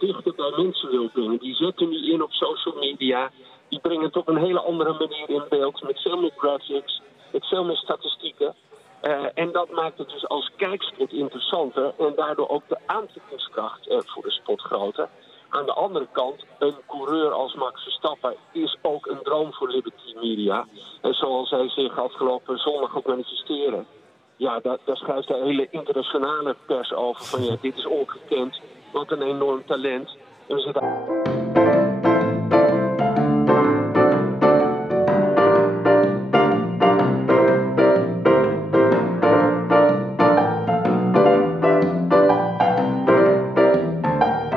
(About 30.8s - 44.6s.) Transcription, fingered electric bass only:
31.25 31.51 F1 loud
31.56 31.70 A1 medium
31.73 31.99 C2 medium
32.03 32.18 A#1 medium
32.21 32.47 A1 medium
32.51 32.66 G1 medium
32.68 32.94 C2 medium
32.99 33.14 C#2 loud
33.16 33.42 D2 loud
33.47 33.62 C2 medium
33.64 33.90 A1 medium
33.95 34.10 A#1 medium
34.12 34.38 C2 loud
34.43 34.58 D2 loud
34.60 34.86 F1 medium
34.91 35.06 F#1 medium
35.07 35.34 G1 loud
35.38 35.53 A1 medium
35.55 35.96 A#1 loud
36.03 36.30 C2 loud
36.34 36.49 D2 medium
36.52 36.78 A#1 medium
36.82 36.97 B1 loud
36.99 37.25 C2 loud
37.30 37.45 A#1 medium
37.48 37.89 C2 loud
37.96 38.22 A#1 medium
38.26 38.41 D2 medium
38.44 38.70 G#1 medium
38.75 38.90 A1 medium
38.92 39.18 A#1 loud
39.22 39.38 A1 medium
39.40 39.81 A#1 medium
39.89 40.15 C2 medium
40.20 40.34 A#1 loud
40.37 40.63 A1 loud
40.67 40.82 A#1 medium
40.85 41.11 B1 loud
41.16 41.31 D2 loud
41.34 41.74 E2 medium
41.82 42.08 F2 loud
42.12 42.27 G1 medium
42.29 42.55 A#1 medium
42.60 42.75 B1 medium
42.77 43.03 C2 loud
43.08 43.23 A#1 medium
43.26 43.67 C2 medium
43.74 44.00 E2 loud
44.04 44.19 D2 medium
44.22 44.48 D#1 medium
44.52 44.56 E1 loud

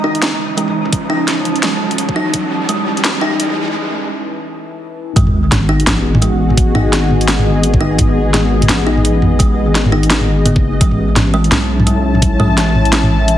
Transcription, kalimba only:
0.04 0.21 D#4 loud
0.57 0.74 G#3 medium
1.10 1.27 D#4 medium
1.63 1.80 G#3 medium
2.16 2.33 D#4 loud
2.69 2.86 G#3 medium
3.21 3.39 D#4 loud
5.16 5.33 G#3 medium
5.69 5.86 D#4 loud
6.22 6.39 G#3 medium
6.75 6.92 D#4 loud
7.28 7.45 G#3 medium
7.81 7.98 D#4 loud
8.34 8.51 G#3 medium
8.87 9.04 D#4 loud
9.39 9.56 G#3 medium
9.92 10.09 D#4 loud
10.45 10.62 B3 medium
10.81 10.98 G#3 medium
11.34 11.85 G#3 loud
11.87 12.04 G#3 medium
12.40 12.91 G#3 loud
12.93 13.09 G#3 medium

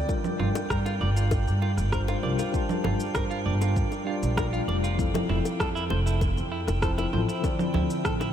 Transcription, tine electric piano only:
0.00 0.11 D3 medium
0.00 0.11 C4 medium
0.00 0.10 F4 medium
0.00 0.11 G5 medium
0.07 1.88 G3 medium
0.07 1.89 D4 medium
0.07 1.90 F4 medium
0.12 1.90 A#4 medium
1.91 2.19 G3 medium
1.91 2.20 D4 medium
1.91 2.20 F4 medium
1.91 2.20 C5 medium
2.23 2.50 G3 medium
2.23 2.50 D4 medium
2.23 2.51 F4 medium
2.23 2.51 A#4 medium
2.52 4.02 G3 medium
2.52 4.03 D4 medium
2.52 4.04 F4 medium
2.56 4.05 A5 medium
4.05 4.94 G3 medium
4.05 4.95 D4 medium
4.05 4.96 F4 medium
4.10 4.97 D5 medium
4.96 6.78 F3 medium
4.96 6.79 C4 medium
4.96 6.79 E4 medium
5.01 6.80 A4 medium
6.81 7.09 F3 medium
6.81 7.09 C4 medium
6.81 7.10 E4 medium
6.81 7.10 C5 medium
7.12 7.40 F3 medium
7.12 7.40 C4 medium
7.12 7.40 E4 medium
7.12 7.41 A4 medium
7.42 8.33 D3 medium
7.42 8.33 F3 medium
7.42 8.33 C4 medium
7.46 8.33 D5 medium

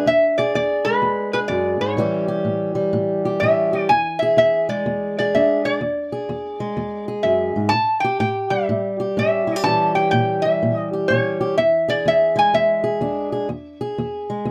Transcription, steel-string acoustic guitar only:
0.06 0.50 E2 medium
0.39 1.33 G#4 medium
0.55 0.99 E2 medium
0.86 1.96 G#3 medium
1.02 1.46 E2 medium
1.34 1.96 G#4 medium
1.49 1.80 F#2 medium
1.81 1.97 G#2 medium
1.97 2.41 A2 medium
1.97 5.38 E3 medium
1.97 2.74 G3 medium
1.97 3.42 C#4 medium
1.97 2.27 G4 medium
2.28 3.24 G4 medium
2.45 2.89 A2 medium
2.75 3.89 G3 medium
2.93 3.37 A2 medium
3.25 3.72 G4 medium
3.42 3.86 A2 medium
3.42 3.88 C#4 medium
3.73 3.87 G4 medium
3.90 4.34 E2 medium
4.22 5.17 G#4 medium
4.37 4.82 E2 medium
4.69 5.79 G#3 medium
4.86 5.30 E2 medium
5.20 5.64 G#4 medium
5.35 5.78 E2 medium
5.35 5.80 D4 medium
5.65 5.80 G#4 medium
5.81 6.25 E2 medium
6.12 7.07 G#4 medium
6.29 6.74 E2 medium
6.60 7.71 G#3 medium
6.77 7.21 E2 medium
7.08 7.71 G#4 medium
7.24 7.55 F#2 medium
7.56 7.73 G#2 medium
7.72 8.17 A2 medium
8.04 8.99 G4 medium
8.20 8.65 A2 medium
8.51 9.64 G3 medium
8.69 9.14 A2 medium
9.00 9.47 G4 medium
9.17 9.62 A2 medium
9.17 9.63 C#4 medium
9.47 9.56 E4 medium
9.56 9.65 G4 medium
9.63 10.09 A#2 medium
9.63 13.04 E3 medium
9.63 10.44 G3 medium
9.63 11.09 C#4 medium
9.63 9.94 G4 medium
9.95 10.92 G4 medium
10.13 10.57 A#2 medium
10.45 11.58 G3 medium
10.63 11.07 A#2 medium
10.93 11.39 G4 medium
11.10 11.54 A#2 medium
11.10 11.56 C#4 medium
11.41 11.55 G4 medium
11.58 12.02 E2 medium
11.88 12.82 G#4 medium
12.06 12.50 E2 medium
12.36 13.47 G#3 medium
12.54 12.98 E2 medium
12.84 13.31 G#4 medium
13.01 13.46 E2 medium
13.01 13.47 D4 medium
13.32 13.47 G#4 medium
13.49 13.94 E2 medium
13.81 14.51 G#4 medium
13.98 14.42 E2 medium
14.30 14.51 G#3 medium
14.45 14.51 E2 medium

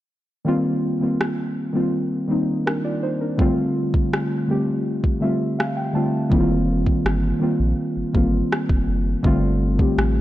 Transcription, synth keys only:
0.45 0.84 D#3 loud
0.45 0.84 G3 medium
0.45 0.85 A#3 medium
0.45 0.85 C4 medium
0.45 0.86 F4 loud
1.00 1.52 D#3 medium
1.00 1.52 G3 medium
1.00 1.53 A#3 medium
1.00 1.53 C4 medium
1.00 1.54 F4 medium
1.73 2.12 D#3 medium
1.73 2.13 G3 medium
1.73 2.13 A#3 medium
1.73 2.14 C4 medium
1.73 2.14 F4 medium
2.28 3.06 D#3 medium
2.28 3.06 G3 medium
2.28 3.07 A#3 medium
2.28 3.07 C4 medium
2.28 2.67 D#4 medium
2.66 2.84 D4 soft
2.66 2.83 A#4 medium
2.84 3.02 F4 medium
2.84 3.02 D5 medium
3.03 3.20 D#4 medium
3.03 3.20 C5 medium
3.21 3.56 D4 medium
3.21 3.56 A#4 medium
3.37 4.15 D3 loud
3.37 4.16 G3 medium
3.37 4.16 A3 medium
3.37 4.17 C4 medium
3.37 4.17 F4 loud
4.47 4.99 D3 medium
4.47 5.00 G3 medium
4.47 5.00 A3 medium
4.47 5.01 C4 medium
4.47 5.01 G4 medium
5.20 5.72 D3 medium
5.20 5.73 G3 medium
5.20 5.73 A3 medium
5.20 5.74 C4 medium
5.20 5.74 F4 medium
5.20 5.56 E5 medium
5.59 5.76 F5 medium
5.77 5.94 G5 medium
5.93 6.20 D3 medium
5.93 6.20 G3 medium
5.93 6.21 A3 medium
5.93 6.21 C4 medium
5.93 6.22 F4 medium
5.93 6.29 A5 medium
6.30 7.08 D#3 loud
6.30 7.08 G3 medium
6.30 7.09 A#3 medium
6.30 7.09 C4 medium
6.30 6.39 E4 medium
6.40 7.13 F4 loud
7.40 7.92 D#3 medium
7.40 7.92 G3 medium
7.40 7.93 A#3 medium
7.40 7.93 C4 medium
7.40 7.94 F4 medium
8.13 8.91 D#3 medium
8.13 8.91 G3 medium
8.13 8.92 A#3 medium
8.13 8.92 C4 medium
8.13 8.93 F4 medium
9.23 9.62 D3 loud
9.23 9.63 G3 medium
9.23 9.63 A3 medium
9.23 9.63 C4 medium
9.23 9.64 F4 loud
9.78 10.21 D3 medium
9.78 10.21 G3 medium
9.78 10.21 A3 medium
9.78 10.21 C4 medium
9.78 10.21 G4 medium

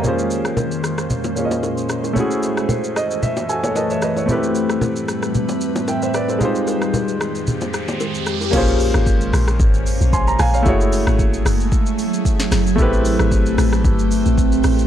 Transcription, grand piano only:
0.00 1.33 A#3 medium
0.00 1.34 C#4 medium
0.00 0.18 D5 soft
0.00 0.18 F5 medium
0.05 1.34 F4 medium
0.05 1.35 G#4 medium
0.05 1.36 C5 medium
1.35 2.16 A#3 medium
1.35 2.14 C#4 medium
1.35 2.17 F4 soft
1.35 2.17 G#4 soft
1.35 1.45 C#5 soft
1.45 2.20 D#5 medium
2.13 4.23 A3 medium
2.13 4.24 C#4 medium
2.13 4.25 E4 medium
2.18 3.47 F#4 medium
2.18 3.48 G#4 medium
2.96 3.21 D#5 medium
3.23 3.47 E5 medium
3.49 3.63 F#4 medium
3.49 3.63 A4 medium
3.49 3.74 G#5 medium
3.64 3.76 A4 medium
3.64 3.75 C#5 medium
3.76 3.90 B4 medium
3.76 3.90 D#5 medium
3.76 4.25 A5 medium
3.91 4.02 C#5 medium
3.91 4.02 E5 medium
4.03 4.17 B4 medium
4.03 4.16 D#5 medium
4.17 4.43 A4 soft
4.17 4.42 C#5 medium
4.26 6.36 A3 medium
4.26 6.37 C4 medium
4.26 6.37 E4 medium
4.31 6.38 G4 medium
4.31 5.87 B4 medium
5.88 6.01 E5 medium
5.88 6.02 G5 medium
6.03 6.14 C5 medium
6.03 6.14 E5 medium
6.15 6.29 B4 medium
6.15 6.29 D5 medium
6.30 6.55 A4 soft
6.30 6.43 C5 medium
6.38 8.48 G#3 medium
6.38 8.49 D#4 medium
6.38 8.50 F4 medium
6.43 8.51 G4 medium
6.43 8.51 C5 medium
8.51 10.34 A#3 medium
8.51 10.35 C#4 medium
8.51 10.36 F4 medium
8.56 10.37 G#4 medium
8.56 10.12 C5 medium
10.13 10.27 G#5 medium
10.13 10.27 C6 medium
10.28 10.39 A#5 medium
10.39 10.52 F5 medium
10.39 10.53 G#5 medium
10.54 10.68 C#5 medium
10.54 10.79 F5 medium
10.63 12.73 A3 medium
10.63 12.73 E4 medium
10.63 12.74 F#4 medium
10.68 12.75 G#4 medium
10.68 12.76 C#5 medium
12.76 14.85 A3 medium
12.76 12.85 B3 medium
12.76 14.87 E4 medium
12.80 14.87 C4 medium
12.80 14.87 G4 medium
12.80 14.87 B4 medium

